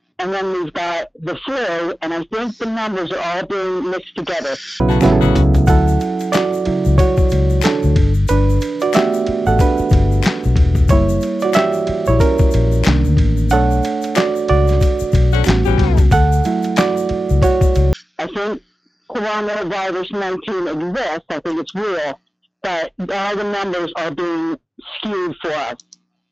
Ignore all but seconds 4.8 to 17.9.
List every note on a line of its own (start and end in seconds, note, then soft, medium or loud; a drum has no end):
4.80 4.98 B1 medium
4.80 5.01 C#3 loud
4.80 5.02 F#3 loud
4.80 5.03 B3 loud
4.80 5.04 E4 loud
4.80 5.04 A4 loud
4.80 5.04 B4 medium
4.80 5.04 B5 medium
4.89 5.00 D3 medium
4.89 5.00 C#4 medium
4.89 5.00 F#4 medium
4.89 5.02 A5 medium
4.89 closed hi-hat soft
4.89 shaker soft
5.01 5.20 A1 loud
5.01 5.64 C#3 medium
5.01 5.65 F#3 medium
5.01 5.65 B3 medium
5.01 5.66 E4 medium
5.01 5.21 F#5 medium
5.01 finger snap medium
5.01 closed hi-hat medium
5.01 shaker medium
5.06 5.12 G4 medium
5.06 snare medium
5.12 5.69 A4 loud
5.21 5.34 A1 medium
5.21 5.43 C#3 medium
5.21 5.42 B3 medium
5.21 5.42 F#4 medium
5.21 5.65 E5 medium
5.21 high tom medium
5.21 shaker soft
5.35 5.64 C#2 medium
5.35 closed hi-hat medium
5.35 mid tom loud
5.35 shaker soft
5.54 closed hi-hat soft
5.54 floor tom loud
5.54 shaker medium
5.67 5.96 D2 loud
5.67 6.14 F#3 medium
5.67 6.14 C#4 medium
5.67 6.14 E4 medium
5.67 6.30 A4 medium
5.67 6.35 F#5 loud
5.67 kick loud
5.67 ride medium
5.67 shaker medium
5.88 shaker medium
6.00 ride medium
6.00 shaker medium
6.20 ride soft
6.20 shaker soft
6.32 6.95 F#4 medium
6.32 7.00 D5 loud
6.32 finger snap medium
6.32 snare loud
6.32 clap medium
6.32 ride medium
6.32 shaker medium
6.53 shaker medium
6.65 6.95 C#3 soft
6.65 6.95 F#3 medium
6.65 6.95 E4 medium
6.65 muted fingered electric bass stroke soft
6.65 ride medium
6.85 6.97 C#2 medium
6.85 shaker medium
6.98 7.60 F#4 medium
6.98 7.65 C#5 loud
6.98 kick medium
6.98 ride medium
6.98 shaker medium
7.17 muted fingered electric bass stroke soft
7.17 kick loud
7.17 shaker medium
7.29 7.59 C#2 medium
7.29 ride medium
7.29 shaker soft
7.50 shaker soft
7.62 8.13 D4 medium
7.62 8.12 A4 medium
7.62 finger snap medium
7.62 ride medium
7.62 shaker medium
7.66 snare loud
7.66 clap loud
7.83 7.95 D2 medium
7.83 shaker soft
7.96 8.24 G1 loud
7.96 kick loud
7.96 ride medium
8.14 shaker soft
8.28 8.57 G1 loud
8.28 8.78 D4 medium
8.28 8.77 B4 loud
8.28 ride medium
8.28 shaker medium
8.49 shaker soft
8.60 ride medium
8.60 shaker medium
8.80 8.94 F#4 medium
8.80 8.95 D5 medium
8.80 ride soft
8.80 shaker soft
8.93 9.40 A3 medium
8.93 9.40 B3 medium
8.93 9.41 F#4 medium
8.93 9.43 G4 medium
8.93 9.48 E5 loud
8.93 finger snap medium
8.93 snare loud
8.93 clap medium
8.93 ride medium
8.93 shaker medium
9.14 shaker medium
9.26 muted fingered electric bass stroke soft
9.26 ride medium
9.46 9.58 A1 medium
9.46 9.59 A4 medium
9.46 9.60 F#5 loud
9.46 shaker medium
9.59 10.54 D4 medium
9.59 10.54 B4 medium
9.59 kick medium
9.59 ride medium
9.59 shaker medium
9.77 muted fingered electric bass stroke medium
9.77 shaker medium
9.90 10.19 G1 loud
9.90 kick loud
9.90 ride medium
9.90 shaker soft
10.11 shaker soft
10.23 finger snap medium
10.23 snare loud
10.23 ride medium
10.23 shaker medium
10.27 clap loud
10.44 10.58 B1 medium
10.44 shaker soft
10.56 10.90 E1 medium
10.56 kick medium
10.56 ride medium
10.75 kick loud
10.75 shaker soft
10.88 11.17 F#1 loud
10.88 11.36 G3 medium
10.88 11.36 A#3 medium
10.88 11.40 E4 medium
10.88 11.43 C#5 loud
10.88 kick loud
10.88 ride medium
10.88 shaker medium
11.09 shaker medium
11.21 ride medium
11.21 shaker medium
11.40 11.55 D5 medium
11.40 ride soft
11.40 shaker soft
11.45 11.55 F#4 medium
11.53 12.04 G4 medium
11.53 12.08 E5 loud
11.53 finger snap medium
11.53 snare loud
11.53 clap medium
11.53 ride medium
11.53 shaker medium
11.73 shaker medium
11.87 muted fingered electric bass stroke soft
11.87 ride medium
12.06 12.19 A#1 medium
12.06 12.15 E4 medium
12.06 12.13 C#5 loud
12.06 shaker soft
12.20 13.15 C#4 medium
12.20 13.14 A#4 medium
12.20 kick medium
12.20 ride medium
12.20 shaker medium
12.38 muted fingered electric bass stroke soft
12.38 kick loud
12.38 shaker medium
12.51 12.81 A#1 loud
12.51 ride medium
12.51 shaker soft
12.72 shaker soft
12.84 13.02 C2 loud
12.84 13.48 D#3 medium
12.84 13.48 A#3 medium
12.84 finger snap medium
12.84 snare loud
12.84 clap loud
12.84 ride medium
12.84 shaker medium
12.88 13.49 D4 medium
13.05 13.17 D2 loud
13.05 shaker soft
13.17 13.53 A1 medium
13.17 kick medium
13.17 ride medium
13.37 shaker soft
13.49 13.80 B1 loud
13.49 15.43 A3 medium
13.49 15.42 D4 medium
13.49 14.13 A4 medium
13.49 15.43 C#5 medium
13.49 14.18 F#5 loud
13.49 ride medium
13.49 shaker medium
13.71 shaker medium
13.83 ride medium
13.83 shaker soft
14.02 ride soft
14.02 shaker soft
14.15 14.46 F#4 medium
14.15 14.48 D5 loud
14.15 finger snap medium
14.15 snare loud
14.15 clap medium
14.15 ride medium
14.15 shaker medium
14.36 shaker medium
14.48 14.77 C#2 medium
14.48 15.43 F#4 medium
14.48 15.43 D5 medium
14.48 ride medium
14.67 snare soft
14.67 ride soft
14.67 shaker soft
14.81 kick medium
14.81 ride medium
14.81 shaker medium
14.99 muted fingered electric bass stroke soft
14.99 shaker medium
15.12 15.41 B1 medium
15.12 kick medium
15.12 ride medium
15.12 shaker soft
15.32 15.44 D3 medium
15.32 15.44 C#4 medium
15.32 15.44 F#4 medium
15.32 ride soft
15.32 shaker soft
15.44 15.63 A1 loud
15.44 15.92 G3 medium
15.44 15.92 B3 medium
15.44 15.92 C#4 medium
15.44 15.92 F#4 medium
15.44 finger snap medium
15.44 ride medium
15.44 shaker medium
15.49 snare loud
15.49 clap loud
15.65 15.78 A1 medium
15.65 16.05 E3 medium
15.65 16.05 C#4 medium
15.65 16.05 G4 medium
15.65 shaker soft
15.78 16.06 C#2 medium
15.78 kick medium
15.78 snare soft
15.78 ride medium
15.97 kick loud
15.97 ride soft
15.97 shaker soft
16.11 16.39 D2 loud
16.11 16.74 A4 medium
16.11 16.79 F#5 loud
16.11 kick loud
16.11 ride medium
16.11 shaker medium
16.32 shaker medium
16.44 17.93 F#3 medium
16.44 17.93 A3 medium
16.44 17.93 E4 medium
16.44 ride medium
16.44 shaker soft
16.62 ride soft
16.62 shaker soft
16.76 17.39 F#4 medium
16.76 17.44 D5 loud
16.76 finger snap medium
16.76 snare loud
16.76 clap medium
16.76 ride medium
16.76 shaker medium
16.97 shaker medium
17.09 muted fingered electric bass stroke soft
17.09 ride medium
17.29 17.41 C#2 medium
17.29 shaker soft
17.42 17.93 F#4 medium
17.42 17.93 C#5 loud
17.42 kick medium
17.42 ride medium
17.42 shaker medium
17.61 muted fingered electric bass stroke soft
17.61 kick loud
17.61 shaker medium
17.75 17.93 C#2 medium
17.75 ride medium
17.75 shaker soft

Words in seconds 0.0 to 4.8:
and then we've got the flu, and I think the numbers are all being mixed together.